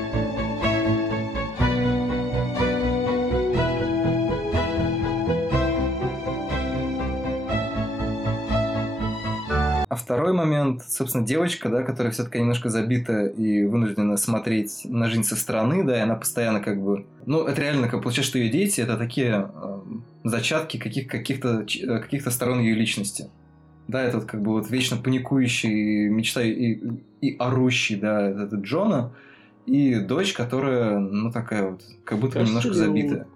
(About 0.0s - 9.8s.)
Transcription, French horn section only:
0, 0, Header, 1, 2, 480
1, 0, Start_track
1, 0, Tempo, 488998
1, 1569, Time_signature, 4, 2, 24, 8
1, 5896, Tempo, 497512
1, 9600, End_track
2, 0, Start_track
2, 0, Title_t, "French horn section"
2, 0, Program_c, 0, 60
2, 127, Note_on_c, 0, 62, 75
2, 287, Note_off_c, 0, 62, 0
2, 298, Note_on_c, 0, 61, 69
2, 368, Note_off_c, 0, 61, 0
2, 460, Note_on_c, 0, 62, 56
2, 530, Note_off_c, 0, 62, 0
2, 607, Note_on_c, 0, 64, 70
2, 1078, Note_off_c, 0, 64, 0
2, 1563, Note_on_c, 0, 59, 82
2, 2248, Note_off_c, 0, 59, 0
2, 2275, Note_on_c, 0, 62, 58
2, 2387, Note_off_c, 0, 62, 0
2, 2514, Note_on_c, 0, 59, 70
2, 3229, Note_off_c, 0, 59, 0
2, 3244, Note_on_c, 0, 66, 65
2, 3488, Note_off_c, 0, 66, 0
2, 3490, Note_on_c, 0, 64, 78
2, 4208, Note_on_c, 0, 68, 65
2, 4211, Note_off_c, 0, 64, 0
2, 4451, Note_off_c, 0, 68, 0
2, 4453, Note_on_c, 0, 64, 69
2, 5161, Note_off_c, 0, 64, 0
2, 5180, Note_on_c, 0, 71, 68
2, 5412, Note_on_c, 0, 64, 67
2, 5417, Note_off_c, 0, 71, 0
2, 5885, Note_off_c, 0, 64, 0
2, 5893, Note_on_c, 0, 66, 64
2, 5965, Note_off_c, 0, 66, 0
2, 6071, Note_on_c, 0, 64, 53
2, 6215, Note_on_c, 0, 62, 47
2, 6218, Note_off_c, 0, 64, 0
2, 6369, Note_off_c, 0, 62, 0
2, 6376, Note_on_c, 0, 60, 61
2, 7314, Note_off_c, 0, 60, 0
2, 7338, Note_on_c, 0, 61, 52
2, 9021, Note_off_c, 0, 61, 0
2, 9249, Note_on_c, 0, 66, 48
2, 9253, Note_on_c, 0, 57, 49
2, 9600, Note_off_c, 0, 57, 0
2, 9600, Note_off_c, 0, 66, 0
2, 9600, End_track
0, 0, End_of_file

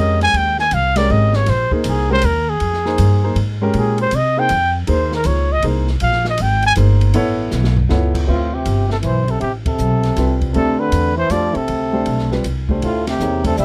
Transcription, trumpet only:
0, 0, Header, 1, 2, 480
1, 0, Start_track
1, 0, Tempo, 378072
1, 432, Time_signature, 3, 2, 24, 8
1, 17325, End_track
2, 0, Start_track
2, 0, Title_t, "Trumpet"
2, 0, Program_c, 0, 56
2, 0, Note_on_c, 0, 75, 89
2, 284, Note_off_c, 0, 75, 0
2, 290, Note_on_c, 0, 80, 125
2, 470, Note_on_c, 0, 79, 107
2, 489, Note_off_c, 0, 80, 0
2, 756, Note_off_c, 0, 79, 0
2, 764, Note_on_c, 0, 80, 116
2, 940, Note_on_c, 0, 77, 110
2, 959, Note_off_c, 0, 80, 0
2, 1235, Note_on_c, 0, 74, 107
2, 1254, Note_off_c, 0, 77, 0
2, 1414, Note_on_c, 0, 75, 100
2, 1433, Note_off_c, 0, 74, 0
2, 1725, Note_on_c, 0, 73, 95
2, 1744, Note_off_c, 0, 75, 0
2, 1897, Note_on_c, 0, 72, 99
2, 1916, Note_off_c, 0, 73, 0
2, 2201, Note_off_c, 0, 72, 0
2, 2216, Note_on_c, 0, 63, 57
2, 2386, Note_on_c, 0, 68, 86
2, 2405, Note_off_c, 0, 63, 0
2, 2685, Note_off_c, 0, 68, 0
2, 2700, Note_on_c, 0, 72, 117
2, 2860, Note_on_c, 0, 70, 97
2, 2879, Note_off_c, 0, 72, 0
2, 3169, Note_on_c, 0, 68, 96
2, 3188, Note_off_c, 0, 70, 0
2, 4280, Note_off_c, 0, 68, 0
2, 4790, Note_on_c, 0, 68, 80
2, 5066, Note_off_c, 0, 68, 0
2, 5096, Note_on_c, 0, 72, 107
2, 5276, Note_on_c, 0, 75, 100
2, 5295, Note_off_c, 0, 72, 0
2, 5573, Note_on_c, 0, 79, 121
2, 5592, Note_off_c, 0, 75, 0
2, 6039, Note_off_c, 0, 79, 0
2, 6225, Note_on_c, 0, 72, 85
2, 6503, Note_off_c, 0, 72, 0
2, 6544, Note_on_c, 0, 70, 94
2, 6682, Note_on_c, 0, 73, 92
2, 6701, Note_off_c, 0, 70, 0
2, 7014, Note_on_c, 0, 75, 111
2, 7033, Note_off_c, 0, 73, 0
2, 7162, Note_off_c, 0, 75, 0
2, 7651, Note_on_c, 0, 77, 106
2, 7934, Note_off_c, 0, 77, 0
2, 7992, Note_on_c, 0, 75, 94
2, 8149, Note_on_c, 0, 79, 96
2, 8168, Note_off_c, 0, 75, 0
2, 8444, Note_off_c, 0, 79, 0
2, 8461, Note_on_c, 0, 80, 127
2, 8547, Note_off_c, 0, 80, 0
2, 10523, Note_on_c, 0, 65, 76
2, 10846, Note_on_c, 0, 67, 73
2, 10865, Note_off_c, 0, 65, 0
2, 11315, Note_off_c, 0, 67, 0
2, 11327, Note_on_c, 0, 69, 80
2, 11395, Note_off_c, 0, 69, 0
2, 11495, Note_on_c, 0, 72, 77
2, 11820, Note_on_c, 0, 69, 73
2, 11840, Note_off_c, 0, 72, 0
2, 11946, Note_off_c, 0, 69, 0
2, 11954, Note_on_c, 0, 67, 80
2, 12095, Note_off_c, 0, 67, 0
2, 12281, Note_on_c, 0, 69, 84
2, 13183, Note_off_c, 0, 69, 0
2, 13390, Note_on_c, 0, 69, 88
2, 13708, Note_on_c, 0, 71, 98
2, 13727, Note_off_c, 0, 69, 0
2, 14184, Note_off_c, 0, 71, 0
2, 14191, Note_on_c, 0, 72, 96
2, 14368, Note_on_c, 0, 74, 87
2, 14387, Note_off_c, 0, 72, 0
2, 14681, Note_on_c, 0, 69, 86
2, 14700, Note_off_c, 0, 74, 0
2, 15729, Note_off_c, 0, 69, 0
2, 16307, Note_on_c, 0, 65, 82
2, 16587, Note_off_c, 0, 65, 0
2, 16611, Note_on_c, 0, 67, 84
2, 17048, Note_off_c, 0, 67, 0
2, 17091, Note_on_c, 0, 69, 87
2, 17233, Note_off_c, 0, 69, 0
2, 17253, Note_on_c, 0, 76, 83
2, 17325, Note_off_c, 0, 76, 0
2, 17325, End_track
0, 0, End_of_file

